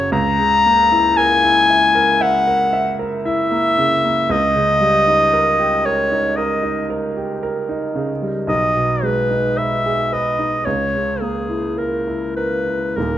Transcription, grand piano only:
Already playing: C#3 C#4 F#4 A4 C#5
0.12 C#2
0.39 C#3
0.66 A#3
0.92 E4
1.17 A#4
1.44 E4
1.70 E5
1.95 A#4
2.21 E5
2.47 A#4
2.73 E5
2.99 A#4
3.25 E4
3.51 A#3
3.78 C#3
4.04 A#3
4.30 C#2
4.55 C#3
4.80 G3
5.08 D#4
5.33 A#4
5.60 G4
5.86 A#4
6.12 D#4
6.38 A#4
6.63 D#4
6.90 A#4
7.17 G4
7.43 A#4
7.69 D#4
7.95 C#3
8.22 G3
8.47 B1
8.76 B2
9.03 G#3
9.31 D#4
9.59 B4
9.86 G#4
10.12 B4
10.39 D#4
10.67 C#2
10.94 C#3
11.21 A#3
11.49 E4
11.78 A#4
12.08 E4
12.37 A#4
12.68 E4
12.97 D#1 D#2

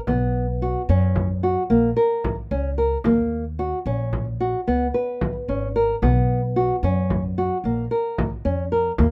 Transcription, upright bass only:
0.08 B1
0.89 F#2
1.70 A#1
2.51 C#2
3.05 D#2
3.86 A#1
4.68 C#2
5.48 G#1
6.02 B1
6.83 F#2
7.64 A#1
8.45 F2
8.99 D#2

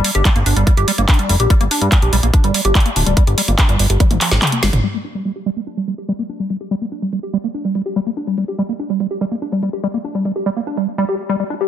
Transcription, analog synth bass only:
0.15 G1
0.36 G1
0.46 G1
0.56 G1
0.77 G1
0.98 G1
1.29 F1
1.40 A#1
1.61 G1
1.81 G2
2.02 A#1
2.13 A#1
2.23 A#1
2.44 G1
2.65 G1
2.96 D1
3.06 D1
3.27 G1
3.48 G1
3.69 G1
3.79 G1
3.90 G1
4.11 G#1
4.31 G#1
4.63 G1
4.73 G1

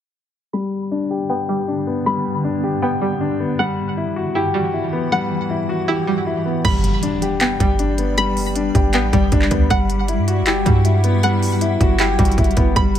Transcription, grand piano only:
0.53 G3
0.91 D4
1.10 G4
1.30 G5
1.49 G4
1.68 D4
1.87 B3
2.06 G3
2.44 D4
2.63 G4
2.82 G5
3.02 G4
3.21 D4
3.40 B3
3.59 G3
3.97 E4
4.16 F#4
4.35 G4
4.54 F#4
4.74 E4
4.93 B3
5.12 G3
5.50 E4
5.69 F#4
5.88 G4
6.07 F#4
6.26 E4
6.45 B3
6.65 G3
7.03 D4
7.22 G4
7.41 G5
7.60 G4
7.79 D4
7.98 B3
8.18 G3
8.56 D4
8.75 G4
8.94 G5
9.13 G4
9.32 D4
9.51 B3
9.70 G3
10.09 E4
10.28 F#4
10.47 G4
10.66 F#4
10.85 E4
11.04 B3
11.23 G3
11.61 E4
11.81 F#4
12.00 G4
12.19 F#4
12.38 E4
12.57 B3
12.76 G3

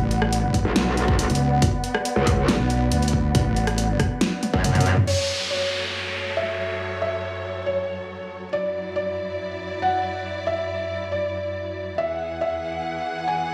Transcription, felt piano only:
5.07 C#5
5.51 C#5
6.37 E5
7.02 E5
7.66 C#5
8.53 D5
8.96 D5
9.82 F#5
10.47 E5
11.12 D5
11.98 E5
12.41 E5
13.28 G#5

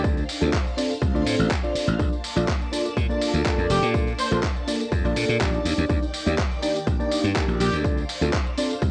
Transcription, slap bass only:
Already playing: D2
0.42 D2
1.02 C2
1.15 D2
1.26 A2
1.39 A1
1.75 muted slap bass stroke
1.88 A1
1.99 A#1
2.36 A#1
2.97 A#2
3.34 D2
3.58 F2
3.70 F1
3.82 A#2
4.31 A#1
4.92 F2
5.05 A#1
5.16 A#2
5.29 A#2
5.41 A#1
5.65 D#2
5.78 D#2
5.89 D#2
6.26 D#2
6.87 A#1
7.24 G2
7.48 A#1
7.60 A#1
7.72 D2
8.21 D2
8.82 C2

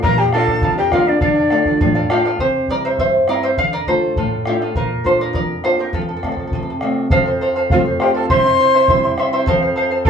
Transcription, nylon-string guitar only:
0.04 A#2
0.34 A#3 D4 F4
0.63 F2
0.92 A#3 D4 F4
1.22 D3
1.51 A3 D4 F4
1.81 A2
2.10 A3 D4 F4
2.40 C3
2.69 G3 C4 E4
2.99 G2
3.28 G3 C4 E4
3.58 D3
3.87 A3 D4 F4
4.17 A2
4.46 A3 D4 F4
4.75 A#2
5.04 A#3 D4 F4
5.33 F2
5.64 A#3 D4 F4
5.93 F2
6.23 F3 A3 C4
6.53 C3
6.82 F3 A3 C4
7.12 F2
7.72 F3 A3 C4
8.31 C3
8.89 G3 C4 E4
9.47 F2
10.06 A3 C4

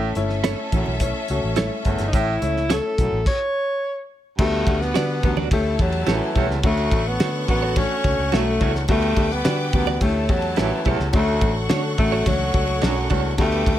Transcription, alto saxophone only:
2.07 D#4
2.14 E4
2.72 A4
3.27 C#5
4.40 A3
4.82 B3
5.24 B3
5.53 A3
5.81 F#3
6.10 E3
6.66 A3
7.08 B3
7.50 B3
7.78 C#4
8.33 A3
8.91 A3
9.33 B3
9.75 B3
10.03 A3
10.30 F#3
10.58 E3
11.15 A3
11.99 A3
12.27 F#3
13.40 A3

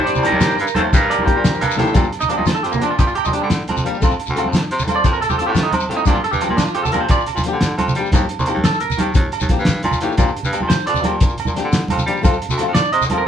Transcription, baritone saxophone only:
0.16 C2
0.33 D#2
0.59 G2
0.76 D#2
0.93 G2
1.20 C2
1.35 A#2
1.61 G2
1.78 A2
1.95 A#2
2.37 A#2
2.63 F2
2.81 A#2
2.99 A#2
3.26 A#2
3.43 D3
3.68 F2
3.86 G3
4.03 F2
4.29 D2
4.47 F2
4.71 C3
4.87 F3
5.04 F2
5.30 F2
5.47 A2
5.72 C3
5.88 A2
6.07 A#2
6.32 G2
6.49 A#2
6.74 F2
6.90 A#2
7.09 A#2
7.35 A#2
7.52 D3
7.77 F2
7.95 G3
8.13 D#2
8.39 C2
8.54 D#2
8.98 D#3
9.15 D#2
9.41 D#2
9.59 G2
9.83 A#2
10.01 A2
10.18 A#2
10.45 G2
10.62 A#2
10.87 F2
11.04 A#2
11.21 A#2
11.47 A#2
11.64 D3
11.90 F2
12.06 G3
12.24 F2
12.50 D2
12.68 F2
12.93 C3
13.09 F3

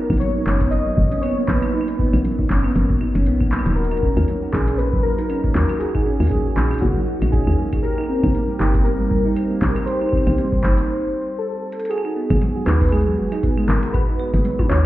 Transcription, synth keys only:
0.20 C#5
0.71 D#5
1.21 C#5
1.47 B4
3.76 A#4
4.52 G#4
4.78 B4
5.03 A#4
5.79 G#4
6.30 G#4
6.81 F#4
7.32 G#4
7.82 A#4
8.59 G4
8.84 A#4
9.86 C5
11.38 A4
11.89 G#4
12.66 B4
12.91 G#4
13.67 A#4
13.93 B4
14.69 C#5

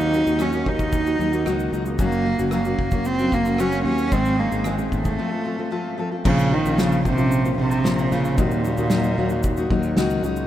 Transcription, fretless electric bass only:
Already playing: D#2
0.27 D#2
0.66 D#2
1.19 D#2
1.46 C#2
1.72 C#2
1.99 F#1
2.39 F#1
2.79 F#1
3.32 F#1
3.84 D#2
4.12 G#1
4.52 G#1
4.92 G#1
6.25 A#1
6.65 A#1
7.05 A#1
7.58 A#1
8.12 A#1
8.38 D#2
8.78 D#2
9.18 D#2
9.70 D#2
9.97 C#2
10.23 C#2

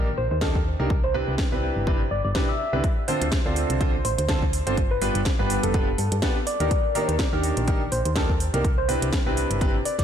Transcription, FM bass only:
Already playing: A#1
0.18 A#1
0.31 D#2
0.80 C2
1.28 C2
1.52 C2
1.76 G1
2.11 G1
2.25 G1
2.73 C2
3.21 D2
3.46 D2
3.70 C2
4.05 A1
4.18 D2
4.67 G1
5.15 G1
5.39 G1
5.63 F1
5.98 G2
6.12 G2
6.60 D#2
7.09 D#2
7.33 D#2
7.57 A#1
7.92 A#1
8.06 D#2
8.54 C2
9.02 C2
9.26 C2
9.51 G1
9.99 C2

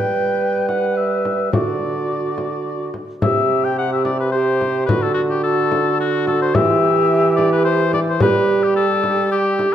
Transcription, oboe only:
Already playing: G5
0.68 F#5
0.97 E5
1.53 D5
3.22 E5
3.64 G5
3.78 F#5
3.92 E5
4.05 D5
4.20 B4
4.32 C5
4.86 B4
5.02 A4
5.14 F#4
5.30 G4
5.43 A4
6.00 F#4
6.27 A4
6.42 C5
6.55 E5
7.36 D5
7.52 B4
7.64 C5
7.93 D5
8.09 C5
8.22 B4
8.63 G4
8.76 A4
9.31 G4

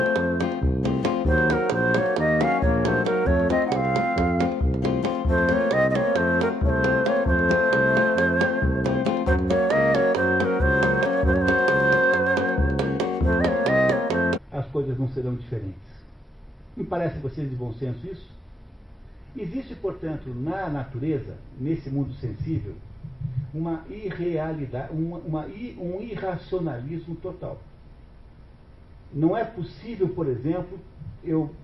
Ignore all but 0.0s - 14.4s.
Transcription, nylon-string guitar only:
Already playing: F3 A3 C4 F4
0.40 F3 A3 C4 F4
0.83 F3 A3 C4 F4
1.03 F3 A3 C4 F4
1.49 F#3 A#3 D#4 F#4
1.96 F#3 A#3 D#4 F#4
2.40 F#3 A#3 D#4 F#4
2.84 F#3 A#3 D#4 F#4
3.05 F#3 A#3 D#4 F#4
3.49 F3 A3 C4 F4
3.95 F3 A3 C4 F4
4.39 F3 A3 C4 F4
4.82 F3 A3 C4 F4
5.03 F3 A3 C4 F4
5.49 F3 A3 C4 F4
5.94 F3 A3 C4 F4
6.39 F3 A3 C4 F4
6.83 F3 A3 C4 F4
7.05 F3 A3 C4 F4
7.49 F3 A3 C4 F4
7.95 F3 A3 C4 F4
8.40 F3 A3 C4 F4
8.84 F3 A3 C4 F4
9.05 F3 A3 C4 F4
9.50 F#3 A#3 C#4 F#4
9.94 F#3 A#3 C#4 F#4
10.40 F#3 A#3 C#4 F#4
10.83 F#3 A#3 C#4 F#4
11.04 F#3 A#3 C#4 F#4
11.47 F#3 A#3 C#4 F#4
11.92 F#3 A#3 C#4 F#4
12.36 F#3 A#3 C#4 F#4
12.79 F#3 A#3 C#4 F#4
13.00 F#3 A#3 C#4 F#4
13.44 F3 A3 C4 F4
13.88 F3 A3 C4 F4
14.33 F3 A3 C4 F4

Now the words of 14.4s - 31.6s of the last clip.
as coisas não serão diferentes? Me parece a vocês de bom senso isso? Existe, portanto, na natureza, nesse mundo sensível, uma irrealidade, uma, uma, um irracionalismo total. Não é possível, por exemplo, eu